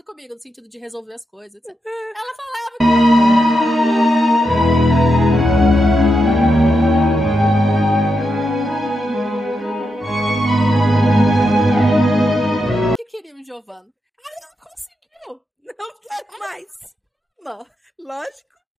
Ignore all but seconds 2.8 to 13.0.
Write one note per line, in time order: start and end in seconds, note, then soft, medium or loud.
2.80 4.47 A#3 medium
2.80 2.96 D#4 soft
2.80 4.46 D#4 medium
2.80 4.42 D#5 medium
2.80 3.61 B5 medium
2.96 3.18 A#3 soft
3.18 3.39 G3 soft
3.39 3.61 A#3 soft
3.61 3.82 D#4 soft
3.61 4.47 A#5 medium
3.82 4.04 G4 soft
4.03 4.25 D#4 soft
4.26 4.47 A#3 soft
4.47 5.20 E1 medium
4.47 5.20 E2 soft
4.47 5.32 G#3 soft
4.47 4.67 G#3 soft
4.47 7.14 E4 soft
4.47 5.34 B4 soft
4.47 4.89 B5 medium
4.69 4.90 B3 soft
4.90 5.12 E4 soft
4.90 5.34 A#5 medium
5.13 5.34 G#4 soft
5.34 6.09 C#2 soft
5.34 5.54 G#3 soft
5.34 6.24 C#4 soft
5.34 8.17 C#5 soft
5.34 6.23 F#5 medium
5.55 5.78 C#4 soft
5.78 6.01 E4 soft
6.02 6.24 G#4 soft
6.23 7.02 D#2 soft
6.23 6.45 G3 soft
6.23 7.17 A#3 soft
6.23 7.16 G5 soft
6.48 6.71 A#3 soft
6.71 6.94 C#4 soft
6.94 7.18 D#4 soft
7.17 8.00 G#1 soft
7.17 8.00 G#2 soft
7.17 8.07 G#3 soft
7.17 7.41 G#3 soft
7.17 8.07 D#4 soft
7.17 8.14 G5 medium
7.43 7.67 B3 soft
7.69 7.93 D#4 soft
7.94 8.18 B3 soft
8.16 8.41 G#3 soft
8.16 8.61 C#4 soft
8.16 9.84 B4 soft
8.16 9.58 G#5 soft
8.41 8.64 B3 soft
8.64 9.11 B3 soft
8.64 8.89 D#4 soft
8.89 9.12 B3 soft
9.11 10.04 G#3 soft
9.11 9.34 G#3 soft
9.34 9.58 B3 soft
9.59 9.82 D#4 soft
9.82 10.04 B3 soft
10.03 12.64 G#1 soft
10.03 12.64 G#2 soft
10.03 10.25 G#3 soft
10.03 12.64 B3 soft
10.03 12.64 D#4 soft
10.03 12.64 B4 soft
10.03 10.45 C#6 medium
10.26 10.49 B3 soft
10.48 10.71 D#4 soft
10.48 10.93 B5 medium
10.72 10.93 G#4 soft
10.93 11.15 D#4 soft
10.93 11.81 G#5 medium
11.16 11.38 B3 soft
11.37 11.59 G#3 soft
11.59 11.81 B3 soft
11.80 12.03 D#4 soft
11.80 12.68 D#5 medium
12.03 12.25 G#4 soft
12.25 12.47 D#4 soft
12.47 12.68 B3 soft
12.67 12.95 A#1 medium
12.67 12.95 A#2 soft
12.67 12.95 F#3 medium
12.67 12.89 A#3 soft
12.67 12.95 F#4 medium
12.67 12.95 C#5 soft
12.67 12.95 E5 medium
12.89 12.95 C#4 soft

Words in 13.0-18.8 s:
que queria um Giovanni. Ela não conseguiu. Não quero mais. Não. Lógico,